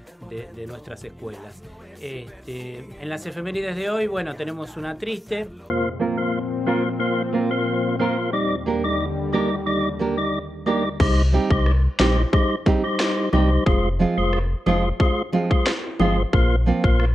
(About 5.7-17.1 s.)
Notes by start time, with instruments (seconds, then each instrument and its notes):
Already playing: analog synth pad A#2 F3 C4, tonewheel organ A#3 F4 C5
5.99 nylon-string guitar A#3 C4 F4 A#4
6.17 tonewheel organ A#3 F4 C5
6.66 nylon-string guitar A#3 C4 F4 A#4, tonewheel organ A#3 F4 C5
7.00 tonewheel organ A#3 F4 C5
7.33 nylon-string guitar A#3 C4 F4 A#4
7.51 tonewheel organ A#3 F4 C5
7.99 nylon-string guitar A#3 C4 F4 A#4, tonewheel organ A#3 F4 C5
8.33 analog synth pad D#2 D3 G3, tonewheel organ G3 D#4 D5
8.66 nylon-string guitar A#3 D4 G4 A#4
8.84 tonewheel organ G3 D#4 D5
9.32 tonewheel organ G3 D#4 D5, nylon-string guitar A#3 D4 G4 A#4
9.66 tonewheel organ G3 D#4 D5
9.99 nylon-string guitar A#3 D4 G4 A#4
10.17 tonewheel organ G3 D#4 D5
10.66 tonewheel organ G3 D#4 D5, nylon-string guitar A#3 D4 G4 A#4
11.00 sub bass C2, tonewheel organ G3 D#4 C5, kick, crash, high bongo
11.33 nylon-string guitar G3 C4 D#4 G4
11.51 sub bass C2, tonewheel organ G3 D#4 C5, kick
11.66 cross-stick
11.99 sub bass A#1, nylon-string guitar G3 C4 D#4 G4, tonewheel organ G3 D#4 C5, finger snap, snare, low bongo
12.33 tonewheel organ G3 D#4 C5, kick, high bongo
12.66 nylon-string guitar G3 C4 D#4 G4, kick, high bongo
12.84 tonewheel organ G3 D#4 C5
12.99 finger snap, cross-stick, snare
13.33 sub bass C2, nylon-string guitar G3 C4 D#4 G4, tonewheel organ G3 D#4 C5, low bongo
13.66 sub bass F1, tonewheel organ G#3 F4 C5, kick, high bongo
13.99 nylon-string guitar F3 G#3 C4 F4
14.17 sub bass F1, tonewheel organ G#3 F4 C5
14.33 cross-stick
14.66 sub bass F1, nylon-string guitar F3 G#3 C4 F4, tonewheel organ G#3 F4 C5, low bongo
15.00 tonewheel organ G#3 F4 C5, kick, high bongo
15.33 nylon-string guitar F3 G#3 C4 F4, high bongo
15.50 tonewheel organ G#3 F4 C5, kick
15.66 finger snap, cross-stick, snare
15.99 sub bass G1, nylon-string guitar F3 G#3 C4 F4, tonewheel organ G#3 F4 C5, low bongo
16.33 sub bass A#1, tonewheel organ A#3 F4 C5, kick, high bongo
16.66 nylon-string guitar F3 A#3 C4 F4
16.84 sub bass A#1, tonewheel organ A#3 F4 C5, kick
17.00 cross-stick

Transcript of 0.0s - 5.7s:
de, nuestras escuelas. Este, en las efemérides de hoy, bueno, tenemos una triste.